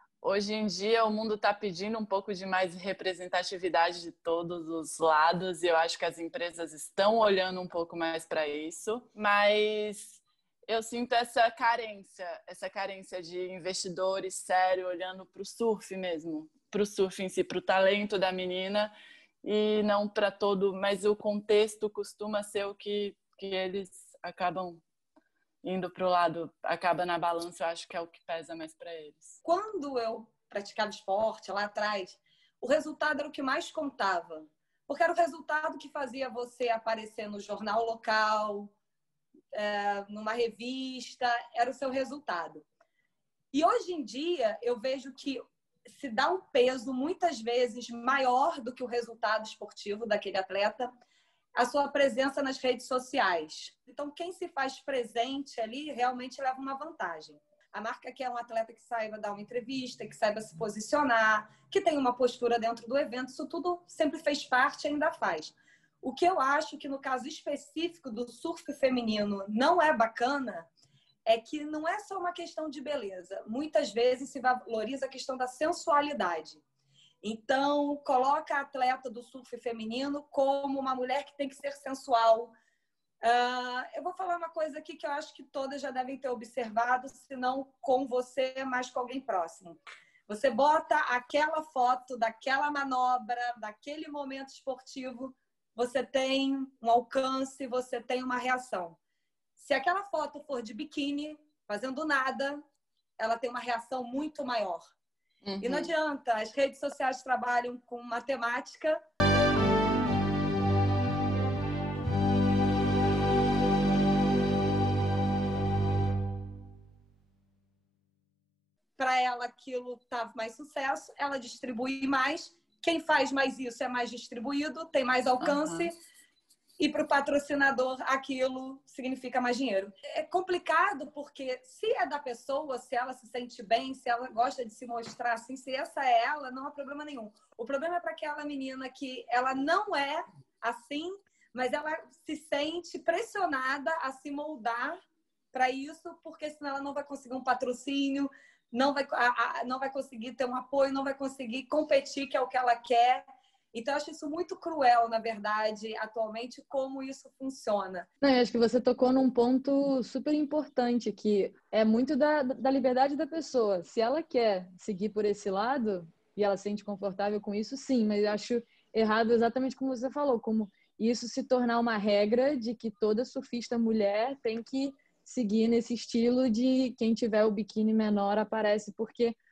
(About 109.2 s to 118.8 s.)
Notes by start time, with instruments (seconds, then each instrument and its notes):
Already playing: tuba G1, double bass section G1, cello section G2, harp G2 D3 G4 B4 D5 B5 D6, viola section B3 G4, french horn section D4, violin section D5, cor anglais G5, flute section D6
109.20 harp G3
109.32 viola section B3 G4, harp B4
109.45 harp D5
109.56 tuba G1, double bass section G1, cello section G2, french horn section A3, violin section A4, cor anglais E5, flute section A5, harp B5
109.70 harp D5
109.82 viola section B3 G4, harp G4
109.94 harp B4
110.06 tuba G1, double bass section G1, cello section G2, harp G2, french horn section G3, violin section G4, cor anglais D5, flute section G5
110.21 harp G3
110.32 viola section B3 G4, harp B4
110.45 harp D5
110.56 tuba G1, double bass section G1, cello section G2, viola section B3, harp B5
110.69 harp D5
110.82 harp G4
110.94 harp B4
111.07 tuba G1, double bass section G1, cello section G2, harp D3
111.19 harp G3
111.31 viola section C4, harp B4
111.44 harp D5
111.57 tuba G1, double bass section G1, cello section G2, viola section D4, harp B5
111.70 harp D5
111.81 harp G4
111.95 harp B4
112.05 tuba G1, double bass section G1, cello section G2, timpani G2, harp G2, french horn section G3, viola section B3 G4, violin section B4 G5, flute section G5
112.14 harp G3
112.21 harp D4
112.28 harp B4
112.35 harp D5